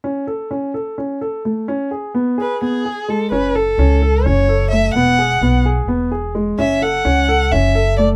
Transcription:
X:1
M:7/8
L:1/8
Q:1/4=128
K:F#m
V:1 name="Violin"
z6 z | z3 B G2 A | B A3 c2 e | f3 z4 |
e f3 e2 d |]
V:2 name="Grand piano"
C A C A C A A, | C G B, G B, G G, | C A C A C A A, | B, G B, G B, G G, |
C A C A C A A, |]
V:3 name="Upright bass" clef=bass
z6 z | z6 z | F,,,2 C,,2 F,,,3 | E,,,2 B,,,2 E,,,3 |
F,,,2 C,,2 F,,,3 |]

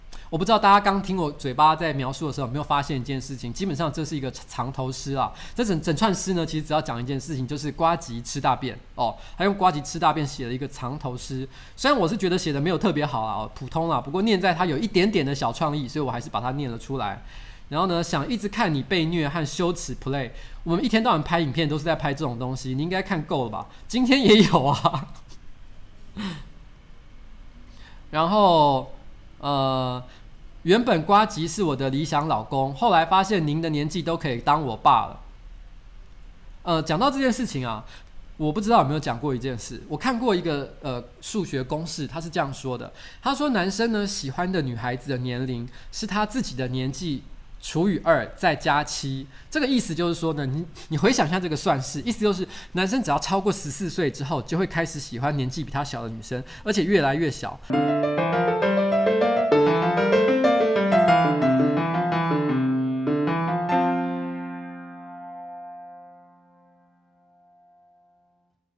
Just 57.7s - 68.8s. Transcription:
X:1
M:6/8
L:1/16
Q:3/8=53
K:Cdor
V:1 name="Grand piano"
f =e d c B A c d e c d e | [K:F] A3 B c2 d3 e f2 | e12 | [CFa]12- |
[CFa]12 |]
V:2 name="Grand piano" clef=bass
D,3 =E, F,2 G,3 A, B,2 | [K:F] D, E, F, G, A, C B, A, G, F, E, D, | C, D, E, F, E, D, C,3 D, E, F, | F,12- |
F,12 |]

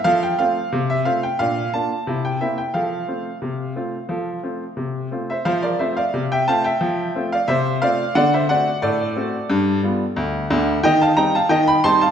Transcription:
X:1
M:2/4
L:1/16
Q:1/4=89
K:F
V:1 name="Upright piano"
f g f3 e f g | f2 a3 g e g | f8- | f6 z [ce] |
[cf] [Bd] [ce] [df]2 [eg] [fa] [eg]- | [eg]3 [df] [ce]2 [df]2 | [d^f] [ce] [df]2 [Ad]4- | [Ad]4- [Ad] z3 |
[K:Cdor] [eg] [fa] [gb] [fa] [eg] [g_c'] [a=c'] [fa] |]
V:2 name="Upright piano"
[F,A]2 [A,CF]2 C,2 [A,CF]2 | [B,,D]2 [B,DF]2 [C,E]2 [B,CE]2 | [F,A]2 [A,CF]2 C,2 [A,CF]2 | [F,A]2 [A,CF]2 C,2 [A,CF]2 |
F,2 [A,CF]2 C,2 [A,CF]2 | F,2 [A,CF]2 C,2 [A,CF]2 | D,2 [A,C^F]2 A,,2 [A,CF]2 | G,,2 [G,=B,F]2 D,,2 [D,,D,]2 |
[K:Cdor] E,2 [G,CE]2 E,2 [G,CE]2 |]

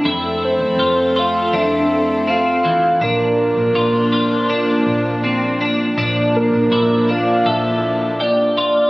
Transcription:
X:1
M:4/4
L:1/16
Q:1/4=81
K:Bblyd
V:1 name="Glockenspiel"
z6 c'8- c'2- | c'2 z12 z2 | z4 d'12 |]
V:2 name="Soft synth lead"
z2 c4 f2 e4 f4 | B12 z4 | z2 B4 f2 e4 d4 |]
V:3 name="Clean electric guitar"
E4 F2 F2 D4 C2 E,2 | D4 F2 F2 D4 C2 D2 | D4 E2 D2 A4 G2 F2 |]
V:4 name="String section"
[A,CA]16 | [F,B,D]16 | [F,B,D]16 |]
V:5 name="Fingered electric bass" clef=bass
F,,3 F,, F,,4 F,,8 | B,,,3 B,,, B,,,6 B,,,6 | B,,,3 B,,, B,,,4 B,,,8 |]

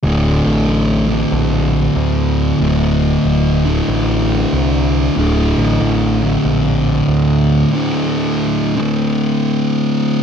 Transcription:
X:1
M:4/4
L:1/8
Q:"Swing" 1/4=94
K:Cmix
V:1 name="Distorted electric guitar" clef=bass
[D,,A,,D,]3 [D,,A,,D,]4- [D,,A,,D,] | [D,,A,,D,]3 [D,,A,,D,]4- [D,,A,,D,] | [D,,A,,D,]3 [D,,A,,D,]4- [D,,A,,D,] | [D,,A,,D,]3 [D,,A,,D,]4- [D,,A,,D,] |]
V:2 name="Picked electric bass" clef=bass
D,,, A,,, A,,,2 B,,,2 D,,2 | D,,,2 D,,,2 A,,,2 C,,2 | D,,, A,,, A,,,2 B,,,2 D,,2 | z8 |]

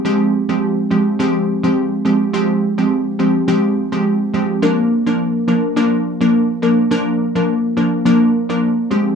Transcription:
X:1
M:4/4
L:1/16
Q:"Swing 16ths" 1/4=105
K:Bbmix
V:1 name="Synth pluck"
[F,A,CG] z2 [F,A,CG] z2 [F,A,CG] z [F,A,CG] z2 [F,A,CG] z2 [F,A,CG] z | [F,A,CG] z2 [F,A,CG] z2 [F,A,CG] z [F,A,CG] z2 [F,A,CG] z2 [F,A,CG] z | [F,B,DB] z2 [F,B,DB] z2 [F,B,DB] z [F,B,DB] z2 [F,B,DB] z2 [F,B,DB] z | [F,B,DB] z2 [F,B,DB] z2 [F,B,DB] z [F,B,DB] z2 [F,B,DB] z2 [F,A,CG] z |]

